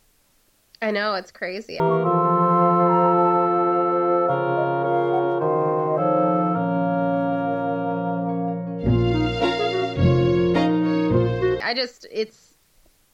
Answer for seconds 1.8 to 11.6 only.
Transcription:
1.80 2.05 E3 medium
1.80 2.07 E3 soft
1.80 2.04 G4 soft
1.80 2.07 G4 soft
1.80 2.00 A#4 medium
1.80 2.07 A#4 soft
1.86 2.07 A#3 soft
1.86 1.96 C#6 medium
2.03 4.24 F3 soft
2.03 5.43 F3 soft
2.03 4.24 F4 medium
2.03 4.24 A4 medium
2.03 2.90 C6 medium
2.24 2.97 F4 soft
2.42 2.79 C5 soft
2.61 3.71 F5 soft
2.80 3.53 C5 soft
2.89 3.16 A#5 medium
2.99 3.35 F4 soft
3.16 4.31 C4 soft
3.16 3.44 A5 medium
3.36 4.08 F4 soft
3.54 3.90 C5 soft
3.72 5.43 F5 soft
3.91 4.30 C5 soft
4.09 5.43 F4 soft
4.28 5.43 C#3 soft
4.28 5.37 C#3 soft
4.28 4.80 F4 soft
4.28 4.80 A#4 soft
4.28 4.34 F5 medium
4.47 5.21 C#4 soft
4.57 4.63 D#5 medium
4.66 5.02 A#4 soft
4.84 5.40 F4 soft
4.84 5.39 A#4 soft
4.84 5.43 C#5 soft
4.84 5.12 F5 medium
5.03 5.43 A#4 soft
5.12 5.19 F#5 medium
5.22 5.43 C#4 soft
5.40 5.99 D#3 soft
5.40 6.00 D#3 soft
5.40 5.97 F#4 soft
5.40 5.96 C5 soft
5.40 5.82 F5 medium
5.60 6.58 C4 soft
5.78 5.99 F#4 soft
5.78 6.57 C5 soft
5.85 5.99 D#5 soft
5.97 6.54 F3 soft
5.97 7.69 F3 soft
5.97 6.54 D#4 soft
5.97 6.57 A4 soft
5.97 6.40 C#5 medium
6.16 6.57 D#4 soft
6.35 10.25 F4 soft
6.35 6.57 A4 soft
6.42 6.48 C5 soft
6.55 8.85 A#2 soft
6.55 8.53 A#3 soft
6.55 8.53 C#4 soft
6.55 8.57 A#4 soft
6.55 8.25 C#5 medium
6.74 7.51 C#4 soft
6.94 7.31 A#4 soft
7.13 8.27 C#5 soft
7.32 8.09 A#4 soft
7.52 7.89 C#4 soft
7.71 9.98 F3 soft
7.90 8.66 C#4 soft
8.10 8.46 A#4 soft
8.29 9.42 C#5 soft
8.48 9.23 A#4 soft
8.67 9.04 C#4 soft
8.85 9.30 A#1 soft
8.85 11.11 A#2 soft
8.85 9.31 A#2 soft
8.85 9.12 F4 medium
8.85 9.95 F5 medium
9.05 9.80 C#4 soft
9.14 9.26 D#4 soft
9.24 9.61 A#4 soft
9.42 9.50 C#4 soft
9.42 9.49 F4 soft
9.42 9.50 A#4 soft
9.42 10.54 C#5 soft
9.42 9.51 F5 soft
9.42 9.51 A#5 soft
9.59 9.64 G#4 soft
9.59 10.36 A#4 soft
9.72 9.84 F#4 soft
9.81 10.17 C#4 soft
9.98 10.43 F1 soft
9.98 10.44 F2 soft
9.98 11.60 F3 soft
9.98 10.55 F4 soft
9.98 10.54 C#5 soft
10.18 10.92 C#4 soft
10.37 10.73 A#4 soft
10.55 10.63 C#4 soft
10.55 11.11 D#4 medium
10.55 10.63 A#4 soft
10.55 11.14 C#5 soft
10.55 10.63 D#5 soft
10.55 10.64 F5 soft
10.55 10.64 A#5 soft
10.74 11.14 A#4 soft
10.84 11.11 C#5 soft
10.93 11.14 C#4 soft
11.11 11.57 A#1 soft
11.11 11.60 A#2 soft
11.11 11.57 A#2 soft
11.11 11.26 F4 soft
11.11 11.60 C5 soft
11.31 11.60 D#4 soft
11.41 11.54 F#4 medium
11.50 11.60 A4 soft

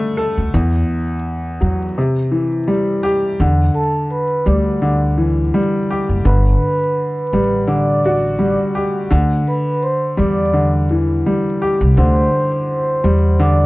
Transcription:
0.00 0.54 D3 medium
0.00 0.54 G3 medium
0.00 0.54 A3 medium
0.17 0.53 A4 medium
0.38 0.50 D2 medium
0.54 1.97 E2 medium
0.54 0.82 E2 loud
1.61 1.90 E2 medium
1.61 1.96 F#3 medium
1.98 3.40 C3 medium
2.32 3.39 E3 medium
2.68 3.39 G3 medium
3.03 3.39 G4 loud
3.40 3.68 E2 loud
3.40 4.80 D3 medium
3.74 4.07 A4 medium
3.74 4.07 A5 medium
4.11 4.43 B4 medium
4.11 4.43 B5 medium
4.46 5.50 D2 loud
4.46 5.53 G3 medium
4.46 4.98 D5 medium
4.46 4.99 D6 medium
4.82 6.23 D3 medium
5.18 6.25 E3 medium
5.54 6.25 G3 medium
5.91 6.26 G4 medium
6.09 6.22 F#1 medium
6.25 6.54 G1 loud
6.25 7.66 D3 medium
6.25 6.77 B4 loud
6.25 6.78 B5 medium
6.79 7.63 B4 medium
6.79 7.64 B5 medium
7.33 8.55 A1 medium
7.33 8.37 G3 medium
7.68 9.09 D3 medium
7.68 8.00 D5 loud
7.68 8.00 D6 medium
8.04 9.12 F#4 medium
8.04 8.56 D5 medium
8.04 8.56 D6 medium
8.39 9.11 G3 medium
8.75 9.11 G4 medium
9.11 9.40 D2 loud
9.11 10.52 D3 loud
9.48 9.79 B4 medium
9.48 9.80 B5 medium
9.83 10.15 C5 medium
9.83 10.15 C6 medium
10.17 11.21 E2 medium
10.17 11.25 G3 medium
10.17 10.70 D5 medium
10.17 10.71 D6 medium
10.53 11.96 D3 medium
10.91 13.65 E3 medium
11.26 13.02 G3 medium
11.62 13.65 G4 medium
11.81 11.94 C2 loud
11.97 12.25 D2 loud
11.97 13.38 D3 loud
11.97 12.49 C5 loud
11.97 12.49 C6 medium
12.52 13.36 C5 medium
12.52 13.36 C6 medium
13.04 13.65 E2 medium
13.04 13.65 G3 medium
13.40 13.65 D3 loud
13.40 13.65 D5 medium
13.40 13.65 D6 medium

